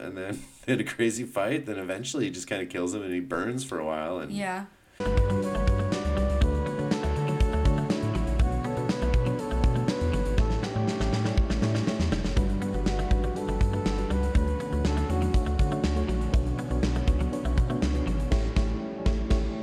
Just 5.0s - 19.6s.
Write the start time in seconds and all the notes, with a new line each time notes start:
Already playing: G2 G3 D4 F#4 B4
5.05 G1 A3, closed hi-hat
5.17 G2, muted clean electric guitar stroke, kick, closed hi-hat
5.30 G3 D4 F#4 B4, closed hi-hat
5.42 C#5, closed hi-hat
5.55 G1 A3, closed hi-hat
5.67 G2 G3 D4 F#4 B4, muted clean electric guitar stroke, kick, closed hi-hat
5.79 A3, closed hi-hat
5.91 G3 D4 F#4 B4 D5, snare, tambourine
6.05 D2, closed hi-hat
6.17 C2 G3, closed hi-hat
6.30 C#2, closed hi-hat
6.41 D2 D3 A3 D4 F#4 B4 C#5, kick, closed hi-hat
6.54 closed hi-hat
6.66 B3, closed hi-hat
6.78 D3 A3 D4 F#4 C#5, muted clean electric guitar stroke, closed hi-hat
6.91 A4, snare, tambourine
7.03 D2 A3, closed hi-hat
7.16 D3, muted clean electric guitar stroke, closed hi-hat
7.28 F#3 A3 D4 F#4 C#5, closed hi-hat
7.40 kick, closed hi-hat
7.52 D2 A3, closed hi-hat
7.65 D3 A3 D4 F#4 C#5, muted clean electric guitar stroke, kick, closed hi-hat
7.78 A3, closed hi-hat
7.89 A3 D4 E4 F#4 C#5, snare, tambourine
8.02 A2, closed hi-hat
8.15 A1 F#3, closed hi-hat
8.27 A#1, closed hi-hat
8.39 B1 B2 D3 A3 B3 D4 F#4 C#5, kick, closed hi-hat
8.52 closed hi-hat
8.64 B3 A4, closed hi-hat
8.77 B2 B3 D4 F#4 C#5, muted clean electric guitar stroke, closed hi-hat
8.89 B4, snare, tambourine
9.02 B1 A3, closed hi-hat
9.14 B2, muted clean electric guitar stroke, kick, closed hi-hat
9.26 F#3 B3 D4 F#4 C#5, closed hi-hat
9.39 A4, closed hi-hat
9.51 B1 A3, closed hi-hat
9.63 B2 B3 D4 F#4 C#5, muted clean electric guitar stroke, kick, closed hi-hat
9.76 A3, closed hi-hat
9.88 B3 D4 F#4 B4 C#5, snare, tambourine
10.01 E2, closed hi-hat
10.13 G1 F#3, closed hi-hat
10.26 G#1, closed hi-hat
10.37 A1 A2 G3 A3 C#4 E4 G4 A4 C#5, kick, snare
10.50 snare
10.63 B3 G4, snare
10.74 A2 A3 E4 G4 C#5, muted clean electric guitar stroke
10.88 snare
11.00 A1 A3, snare
11.13 A2, muted clean electric guitar stroke, snare
11.24 G3 A3 E4 G4 C#5, snare
11.38 kick
11.50 A1 A3, snare
11.62 A2 A3 E4 G4 C#5, muted clean electric guitar stroke, snare
11.75 G3, snare
11.87 A3 E4 G4 C#5, snare
11.99 E2, snare
12.12 F1 G3, snare
12.24 F#1, snare
12.36 G1 G2 G3 A3 D4 F#4 B4, kick, closed hi-hat
12.50 closed hi-hat
12.62 B3, closed hi-hat
12.73 G1 G3 D4 F#4 B4, muted clean electric guitar stroke, closed hi-hat
12.86 G1 F#4, snare
12.99 A3, closed hi-hat
13.10 A1 G3 D4 F#4 B4, muted clean electric guitar stroke, kick, closed hi-hat
13.24 G3, closed hi-hat
13.35 G3 D4 F#4 A4 B4, closed hi-hat
13.48 G1 A3, closed hi-hat
13.61 G2, muted clean electric guitar stroke, kick, closed hi-hat
13.73 G3 A3 D4 F#4 A4 B4, closed hi-hat
13.86 G1, snare
13.97 G3 D4 F#4 B4, closed hi-hat
14.10 C#2 G3 B4, closed hi-hat
14.23 closed hi-hat
14.35 D2 D3 A3 C#4 D4 F#4 B4 C#5, kick, closed hi-hat
14.48 closed hi-hat
14.60 B3, closed hi-hat
14.72 D2 A3 D4 F#4 C#5, muted clean electric guitar stroke, closed hi-hat
14.85 D2 A4, snare
14.97 A3, closed hi-hat
15.09 E2 A3 D4 F#4 C#5, muted clean electric guitar stroke, closed hi-hat
15.22 F#3, closed hi-hat
15.34 A3 D4 F#4 C#5, kick, closed hi-hat
15.46 D2 A3, closed hi-hat
15.59 D3, muted clean electric guitar stroke, kick, closed hi-hat
15.71 A3 D4 F#4 C#5, closed hi-hat
15.84 D2, snare
15.96 A3 D4 F#4 C#5, closed hi-hat
16.08 A#1 F#3, closed hi-hat
16.21 closed hi-hat
16.32 B1 B2 A3 B3 C#4 D4 F#4 C#5, kick, closed hi-hat
16.46 closed hi-hat
16.58 B3, closed hi-hat
16.70 B1 B3 D4 F#4 C#5, muted clean electric guitar stroke, closed hi-hat
16.83 B1, snare
16.95 A3, closed hi-hat
17.07 C#2 B3 D4 F#4 C#5, muted clean electric guitar stroke, kick, closed hi-hat
17.20 F#3, closed hi-hat
17.32 B3 D4 F#4 C#5, closed hi-hat
17.45 B1 A3, closed hi-hat
17.57 B2, muted clean electric guitar stroke, kick, closed hi-hat
17.69 A3 B3 D4 F#4 C#5, closed hi-hat
17.82 C#2, snare
17.94 B3 D4 F#4 C#5, closed hi-hat
18.07 G#1 F#3, closed hi-hat
18.20 closed hi-hat
18.31 A1 A2 G3 A3 E4 G4 C#5, kick, snare, crash
18.56 A1 A3 E4 G4 C#5, kick, snare
19.05 A1 A3 E4 G4 C#5, kick, snare
19.30 A1 A3 E4 G4 C#5, kick, snare, crash